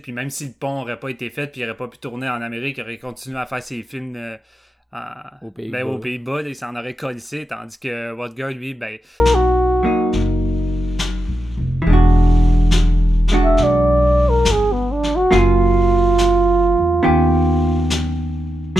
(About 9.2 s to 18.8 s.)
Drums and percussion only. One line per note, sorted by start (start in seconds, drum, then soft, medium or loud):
9.25 snare soft
9.25 hi-hat pedal soft
10.13 brush sweep soft
10.13 snare soft
10.99 snare soft
10.99 hi-hat pedal soft
11.84 brush sweep soft
12.71 snare soft
12.71 hi-hat pedal soft
13.28 snare soft
13.57 brush sweep soft
13.57 snare soft
14.45 snare soft
14.45 hi-hat pedal soft
15.03 snare soft
15.32 brush sweep soft
15.32 snare soft
16.18 snare soft
16.18 hi-hat pedal soft
17.03 brush sweep soft
17.90 snare soft
17.90 hi-hat pedal soft
18.76 brush sweep soft
18.76 snare soft